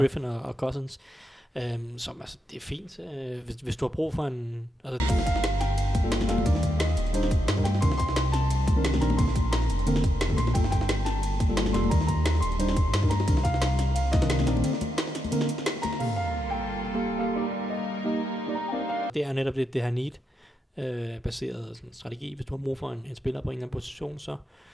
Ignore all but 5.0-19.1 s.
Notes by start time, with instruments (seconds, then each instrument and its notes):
5.02 snare, high bongo
5.08 detuned saw bass G1, tine electric piano G3 A#3 F4 A4, grand piano F5, kick, closed hi-hat, crash, ride bell
5.19 snare
5.26 grand piano F5, kick, snare, closed hi-hat, ride bell
5.36 snare
5.44 snare, closed hi-hat, ride bell
5.60 grand piano G5, snare, closed hi-hat, ride bell
5.78 closed hi-hat, ride bell
5.95 kick, closed hi-hat, ride bell, high conga
6.03 tine electric piano G3 A#3 F4 A4
6.12 snare, closed hi-hat, ride bell
6.21 snare, high bongo, high conga
6.28 detuned saw bass F1, tine electric piano G3 A#3 F4 A4, grand piano F5, snare, closed hi-hat, ride bell, high bongo
6.38 high conga
6.45 detuned saw bass D#2, tine electric piano G3 D4 D#4 A#4, grand piano D5, kick, closed hi-hat, ride bell
6.55 snare
6.63 kick, closed hi-hat, ride bell
6.79 grand piano D#5, snare, closed hi-hat, ride bell
6.89 snare
6.97 detuned saw bass D#1, closed hi-hat, ride bell
7.07 closed hi-hat
7.13 tine electric piano G3 D4 D#4 C5, closed hi-hat, ride bell
7.23 snare
7.31 kick, closed hi-hat, ride bell
7.40 detuned saw bass A#1
7.48 detuned saw bass G2, snare, closed hi-hat, ride bell
7.57 tine electric piano G3 D4 D#4 A#4, kick, high bongo
7.64 grand piano G5, snare, closed hi-hat, ride bell, high conga
7.74 snare, high bongo
7.81 detuned saw bass C2, tine electric piano D#3 C4 D4 A#4, grand piano C6, kick, closed hi-hat, ride bell
7.92 snare
7.97 grand piano C6, kick, snare, closed hi-hat, ride bell
8.09 snare
8.16 snare, closed hi-hat, ride bell
8.32 grand piano A5, snare, closed hi-hat, ride bell
8.50 closed hi-hat, ride bell
8.67 kick, closed hi-hat, ride bell, high conga
8.76 tine electric piano D#3 C4 D4 A#4
8.85 snare, closed hi-hat, ride bell
8.93 snare, high bongo, high conga
9.00 detuned saw bass A#1, tine electric piano D#3 C4 D4 A#4, grand piano A#5, snare, closed hi-hat, ride bell, high bongo
9.10 high conga
9.17 detuned saw bass A#1, tine electric piano D3 A#3 C4 A4, grand piano C6, kick, closed hi-hat, ride bell
9.28 snare
9.35 kick, closed hi-hat, ride bell, high bongo, high conga
9.51 grand piano A#5, snare, closed hi-hat, ride bell
9.62 snare
9.70 detuned saw bass F1, closed hi-hat, ride bell
9.79 closed hi-hat
9.86 tine electric piano D3 A#3 C4 A#4, closed hi-hat, ride bell
9.96 snare
10.04 kick, closed hi-hat, ride bell
10.21 detuned saw bass F1, snare, closed hi-hat, ride bell
10.29 tine electric piano D3 A#3 C4 A4, kick, high bongo
10.37 detuned saw bass A#1, grand piano C6, snare, closed hi-hat, ride bell, high conga
10.47 snare, high bongo
10.54 detuned saw bass G1, tine electric piano G3 A#3 F4 A4, grand piano G5, kick, closed hi-hat, ride bell
10.64 snare
10.71 grand piano G5, kick, snare, closed hi-hat, ride bell
10.81 snare
10.89 snare, closed hi-hat, ride bell
11.05 grand piano A5, snare, closed hi-hat, ride bell
11.23 closed hi-hat, ride bell
11.40 kick, closed hi-hat, ride bell, high conga
11.49 tine electric piano G3 A#3 F4 A4
11.57 snare, closed hi-hat, ride bell
11.66 snare, high bongo, high conga
11.73 detuned saw bass F1, tine electric piano G3 A#3 F4 A4, grand piano C6, snare, closed hi-hat, ride bell, high bongo
11.84 high conga
11.89 detuned saw bass D#2, tine electric piano G3 D4 D#4 A#4, grand piano A#5, kick, closed hi-hat, ride bell
12.01 snare
12.07 grand piano A#5, kick, closed hi-hat, ride bell
12.26 snare, closed hi-hat, ride bell
12.35 snare
12.40 detuned saw bass D#1, grand piano C6, closed hi-hat, ride bell
12.52 closed hi-hat
12.59 tine electric piano G3 D4 D#4 C5, closed hi-hat, ride bell
12.69 snare
12.77 kick, closed hi-hat, ride bell
12.86 detuned saw bass A#1
12.94 detuned saw bass G2, snare, closed hi-hat, ride bell
13.02 tine electric piano G3 D4 D#4 A#4, kick, high bongo
13.09 grand piano A#5, snare, closed hi-hat, ride bell, high conga
13.20 snare, high bongo
13.27 detuned saw bass C2, tine electric piano D#3 C4 D4 A#4, kick, closed hi-hat, ride bell
13.37 snare
13.43 grand piano F5, kick, snare, closed hi-hat, ride bell
13.54 snare
13.62 snare, closed hi-hat, ride bell
13.79 snare, closed hi-hat, ride bell
13.95 grand piano F5, closed hi-hat, ride bell
14.12 grand piano D#5, kick, snare, closed hi-hat, ride bell, high conga
14.21 tine electric piano D#3 C4 D4 A#4, snare, closed hi-hat
14.30 snare, closed hi-hat, ride bell
14.39 snare, high bongo, high conga
14.46 detuned saw bass A#1, tine electric piano D#3 C4 D4 A#4, grand piano D5, snare, closed hi-hat, ride bell, high bongo
14.57 high conga
14.63 tine electric piano D3 A#3 C4 A4, closed hi-hat, ride bell
14.73 snare
14.81 closed hi-hat, ride bell, high bongo, high conga
14.98 snare, closed hi-hat, ride bell
15.07 snare
15.15 snare, closed hi-hat, ride bell
15.24 closed hi-hat, high conga
15.31 tine electric piano D3 A#3 C4 A#4, closed hi-hat, ride bell
15.41 snare, high bongo
15.49 closed hi-hat, ride bell
15.58 snare
15.66 snare, closed hi-hat, ride bell
15.76 high bongo
15.82 grand piano A#5, snare, closed hi-hat, ride bell, high conga
15.93 snare, high bongo
15.99 string section G3 A#3 F4 A4, tine electric piano A#3 G4 A4 F5, grand piano F5, crash, sub drop
16.16 grand piano F5
16.50 grand piano G5
16.94 tine electric piano A#3 G4 A4 F5
17.19 tine electric piano A#3 G4 A4 F5, grand piano F5
17.35 tine electric piano A#3 D#4 G4 D5, string section A#3 D#4 A#4, grand piano D5
17.70 grand piano D#5
18.04 tine electric piano A#3 D#4 G4 D#5
18.47 tine electric piano A#3 D#4 G4 D5
18.55 grand piano A#5
18.68 grand piano F5 G5
18.72 string section A#3 D4 C5, tine electric piano C4 D#4 A#4 D5
18.89 grand piano F5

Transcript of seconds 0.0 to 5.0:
Griffin og, og Cousins. Øhm, som, altså, det er fint, øh, hvis, hvis du har brug for en, altså